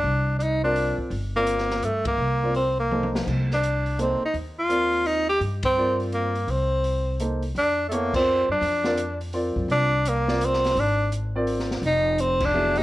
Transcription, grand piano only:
X:1
M:3/4
L:1/8
Q:"Swing" 1/4=168
K:Cdor
V:1 name="Grand piano"
z3 [CFBd]3 | z [CFBd]3 z2 | z [CFBd] z2 [B,EAc]2- | [B,EAc] z3 [B,EAc] z |
z2 [CFBd]3 z | z2 [CFBd]3 z | z4 [B,EAc] z | [K:Fdor] z2 [=B,=E=A_d] [CF_B=d]2 z |
z [CFBd] z2 [CFBd]2- | [CFBd] z2 [CFBd]3 | z3 [CFBd]3 | z4 [_G,=B,=EA] [F,_B,_E=G] |]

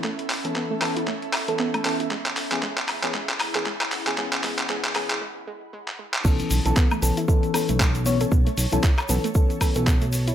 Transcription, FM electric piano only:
X:1
M:4/4
L:1/16
Q:"Swing 16ths" 1/4=116
K:F#m
V:1 name="FM electric piano"
z3 [E,B,CA]3 [E,B,CA]2 z3 [E,B,CA]3 [E,B,CA]2 | z3 [E,B,CG] z3 [E,B,CG] z3 [E,B,CG] z3 [E,B,CG] | [E,B,CG]2 [E,B,CG]2 [E,B,CG]2 [E,B,CG]2 z8 | [E,B,CA]3 [E,B,CA]3 [E,B,CA]2 [E,B,CA]2 [E,B,CA]4 [E,B,Cc] [E,B,Cc] |
z3 [E,B,CA] z2 [E,B,CA] z [E,B,CA]2 [E,B,CA] [E,B,CA]2 z3 |]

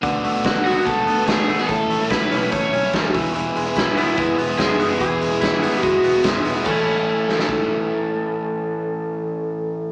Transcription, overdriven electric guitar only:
X:1
M:4/4
L:1/16
Q:1/4=145
K:A
V:1 name="Overdriven electric guitar"
[D,A,B,F]3 [A,B,F]3 [D,A,B,F]2 [D,A,B,F]3 [A,B,F]4 [A,B,F] | [E,A,CE]3 [A,CE]3 [E,A,CE]2 [E,A,CE]3 [A,CE]3 [E,G,B,E]2- | [E,G,B,E]3 [G,B,E]3 [E,G,B,E]2 [E,G,B,E]3 [G,B,E]4 [G,B,E] | [E,G,B,E]3 [G,B,E]3 [E,G,B,E]2 [E,G,B,E]3 [G,B,E]4 [G,B,E] |
[A,,E,A,CE]16- | [A,,E,A,CE]16 |]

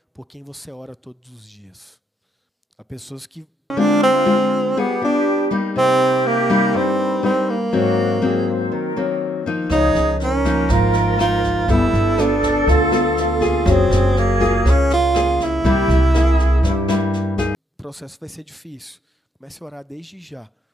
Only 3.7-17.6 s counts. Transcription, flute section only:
X:1
M:4/4
L:1/8
Q:1/4=121
K:Cphr
V:1 name="Flute section"
F4 G4 | G6- G z | _G2 A c B3 z | A2 B6 |
=A8 | A6- A z | G2 A2 G3 z |]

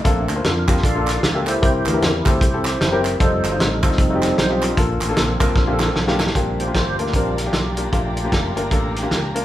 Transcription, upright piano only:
X:1
M:4/4
L:1/16
Q:"Swing" 1/4=152
K:Bb
V:1 name="Upright piano"
[B,DFAdf]2 z [B,DFc]2 z [B,DFG]2 z [B,DFA]3 z [B,DFG]2 z | [C=EGB]2 z [CEGB]2 z [CEGA]2 z [CEGA]3 z [CEGB]2 z | [CEFA]2 z [CEFc]2 z [CEFA]2 z [CEF_G=G]3 z [CEFG]2 z | [B,DFA]2 z [B,DFA]2 z [B,DFB]2 z [B,DFGA]3 z [B,DFG]2 z |
[B,DFG]2 z [B,DFG]2 z [B,DFB] z [B,DFB]2 z [B,DFG]2 z [B,DFG] z | [B,DFG]2 z [B,DFG]2 z [B,DFB] z [B,DFA]2 z [B,DFG]2 z [B,DFB] z |]
V:2 name="Upright piano" clef=bass
B,,6 z8 z2 | C,6 z8 z2 | z16 | B,,6 z8 z2 |
B,,6 z8 z2 | B,,6 z8 z2 |]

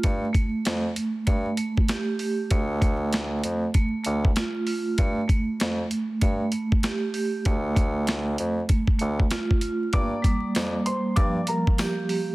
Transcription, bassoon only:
X:1
M:4/4
L:1/8
Q:"Swing 16ths" 1/4=97
K:Gm
V:1 name="Bassoon" clef=bass
G,, z F,, z G,, z3 | D,,3 F,, z D,, z2 | G,, z F,, z G,, z3 | D,,3 F,, z D,, z2 |
G,, z F,, z G,, z3 |]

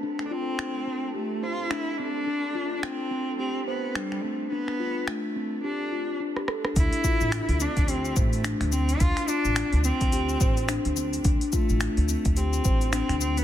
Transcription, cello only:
X:1
M:4/4
L:1/16
Q:"Swing 16ths" 1/4=107
K:Ddor
V:1 name="Cello"
z3/2 D/2 C6 A,2 F2 E3/2 E/2 D2- | D3- D/2 D/2 C4 C2 B,2 G,2 A,2 | B,4 A,4 D4 z4 | E6 D2 C2 A,4 C2 |
F2 D4 C8 z2 | z2 A,6 C4 C2 C B, |]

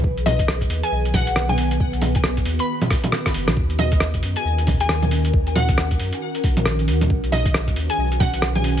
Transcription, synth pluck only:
X:1
M:4/4
L:1/16
Q:"Swing 16ths" 1/4=136
K:D#phr
V:1 name="Synth pluck"
z2 d2 z3 g3 f3 g2 z | z6 z b4 z4 z | z2 d2 z3 g4 g2 z3 | z2 f3 z8 z3 |
z2 d2 z3 g3 f3 g2 z |]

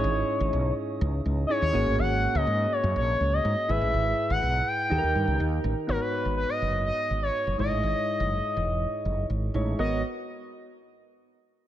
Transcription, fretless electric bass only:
X:1
M:4/4
L:1/16
Q:1/4=123
K:G#m
V:1 name="Fretless electric bass" clef=bass
G,,,2 z G,,, B,,,2 z2 C,,2 C,,2 z D,, G,,, =A,,, | G,,,3 C,, G,,2 z F,, A,,,2 C,,2 G,, z G,,, =A,,, | G,,,2 z G,,, B,,,2 z2 D,, D,, =G,, C,, D,,2 =A,,, z | G,,, z2 G,,,2 z F,,,3 z G,,,2 z F,,, G,,, =A,,, |
G,,, z2 F,,,2 z E,,,3 z F,,,2 G,,,2 =A,,,2 | G,,,2 z12 z2 |]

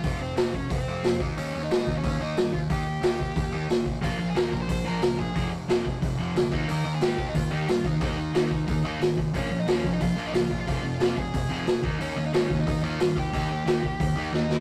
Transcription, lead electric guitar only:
X:1
M:4/4
L:1/16
Q:1/4=180
K:Ebmix
V:1 name="Lead electric guitar"
[Ff]2 [Cc]2 [Cc]2 [Dd]2 [Cc]6 z2 | [Dd]3 [Ee]4 [Dd]3 [Ee]4 [Ff]2 | [Gg]12 z4 | [Ff]3 [Aa] [Bb]3 [cc'] [cc']2 [Bb]4 [Aa]2- |
[Aa]2 z12 z2 | [Bb]3 [Aa] [Gg]3 [Ee] [Ff]2 [Gg]2 [Ff]2 [Ee]2- | [Ee]8- [Ee]2 z6 | [Dd]3 [Ee] [Dd]3 [Ee] [Ff]3 [Ee] [Ff]3 [Ff]- |
[Ff]6 [Aa]8 z2 | [Dd]3 [Ee] [Dd]3 [Ee] [Ee]2 [Ff]4 [Gg]2- | [Gg]12 [Ee]3 z |]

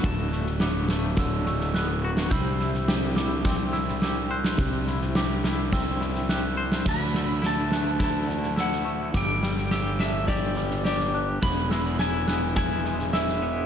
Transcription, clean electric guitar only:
X:1
M:4/4
L:1/8
Q:1/4=105
K:D
V:1 name="Clean electric guitar"
[D,,D,A,B,F] A, B, A, D, A, B, F | =C, E G E =C E G =c | =C, E G E =C E G =c | z D, E A, E D, E A, |
G,, G, G D G G, G D | E,, ^G, E B, E G, E B, |]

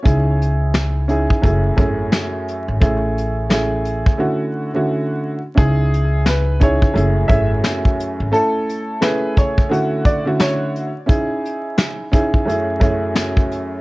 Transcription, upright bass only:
X:1
M:4/4
L:1/16
Q:"Swing 16ths" 1/4=87
K:C#m
V:1 name="Upright bass" clef=bass
C,,6- C,, z F,,,2 G,,,2 z3 G,,, | A,,,6- A,,, z8 z | C,,6- C,, z F,,,2 G,,,2 z3 G,,, | z16 |
z16 |]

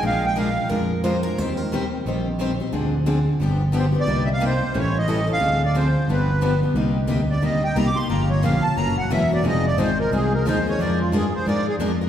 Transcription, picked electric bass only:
X:1
M:4/4
L:1/8
Q:"Swing" 1/4=179
K:Cm
V:1 name="Picked electric bass" clef=bass
B,,,4 F,,4 | E,,4 B,,,4 | D,,4 G,,,4 | C,,4 =A,,,4 |
D,,4 G,,,4 | C,,2 D,,2 E,, z C,, z | G,,,2 B,,, z ^F,,,2 =E,,,2 | F,,,2 A,,,2 C,,2 E,,2 |
F,,2 G,, z A,,2 F,,2 |]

